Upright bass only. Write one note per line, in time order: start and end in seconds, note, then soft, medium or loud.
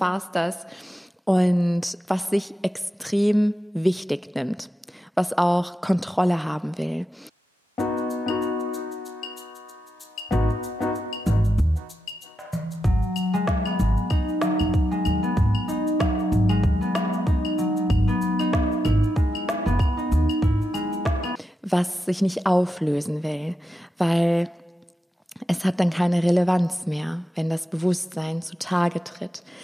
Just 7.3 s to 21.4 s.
10.32 10.47 G#1 medium
11.26 11.60 G#1 medium
11.58 11.73 D#2 medium
12.84 12.99 G#1 medium
13.80 13.94 G#1 medium
14.61 14.72 F#1 medium
15.06 15.20 D#2 medium
15.37 15.52 G#1 medium
16.32 16.65 G#1 medium
16.64 16.78 D#2 medium
17.90 18.05 G#1 medium
18.85 19.00 G#1 loud
19.66 19.77 F#1 medium
20.12 20.26 D#2 medium
20.42 20.57 G#1 medium